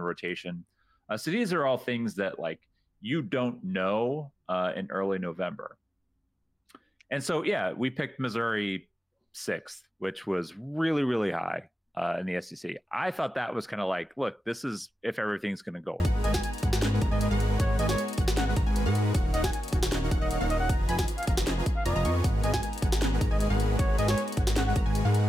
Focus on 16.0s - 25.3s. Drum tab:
HH |x---x---x-xxx---x---x---x---x---|x---x---x-xxx---x---x---x---x---|x---x---x-xxx---x---x---x---x---|x---x---x-xxx---x---x---x---x---|
SD |------o-------o-o---------------|------o-------o-o---------------|------o-------o-o---------------|------o-------o-o---------------|
BD |o-----o-----o-------o-----------|o-----------o-------o-----------|o-----o-----o-------o-----------|o-----o-----o-------o-----------|

HH |x---x---x-xxx---x---x---x---x---|x---x---x-xxx---x---x---x---x---|
SD |------o-------o-o---------------|------o-------o-o---------------|
BD |o-----o-----o-------o-----------|o-----------o-------o-----------|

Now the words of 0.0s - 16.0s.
of the rotation. Uh, so these are all things that like you don't know uh, in early November. And so, yeah, we picked Missouri sixth, which was really, really high uh, in the SEC. I thought that was kind of like, look, this is if everything's going to go